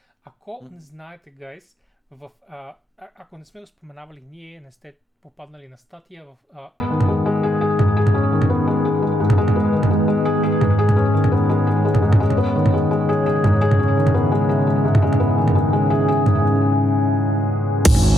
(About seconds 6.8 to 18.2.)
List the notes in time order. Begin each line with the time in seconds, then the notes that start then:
Already playing: G#3 B3 B4 D#5
6.86 D#3 G#4
7.00 mid tom
7.08 G#3
7.26 G#3
7.43 G#4
7.61 G#4
7.79 G#2, mid tom
7.97 G#4
8.07 mid tom
8.14 C#4
8.32 D#3
8.42 mid tom
8.50 B3
8.67 G#3
8.85 G#4
9.02 G#3
9.20 G#2
9.30 mid tom
9.38 G#3
9.48 mid tom
9.56 B3
9.73 D#3
9.83 mid tom
9.91 G#3 C#5
10.08 G#3
10.25 G#4
10.43 G#4
10.61 G#2, mid tom
10.79 G#4
10.89 mid tom
10.96 C#4
11.14 D#3
11.24 mid tom
11.32 B3
11.49 G#3
11.67 G#4
11.85 G#3
11.95 mid tom
12.02 G#2
12.13 mid tom
12.20 G#3 C#4
12.30 mid tom
12.38 B3
12.55 D#3
12.64 E5, mid tom
12.74 G#3
12.84 G#5
12.91 G#3
13.09 G#4
13.26 G#4
13.44 G#2, mid tom
13.61 G#4
13.71 mid tom
13.79 C#4
13.97 D#3
14.07 mid tom
14.14 B3
14.32 G#3
14.49 G#4
14.67 G#3
14.85 G#2
14.95 mid tom
15.02 G#3
15.13 mid tom
15.20 B3
15.38 D#3
15.48 mid tom
15.55 G#3
15.73 G#3
15.90 G#4
16.08 G#4
16.26 G#2, mid tom
17.85 G#1, kick, closed hi-hat, crash, sub drop
17.95 mid tom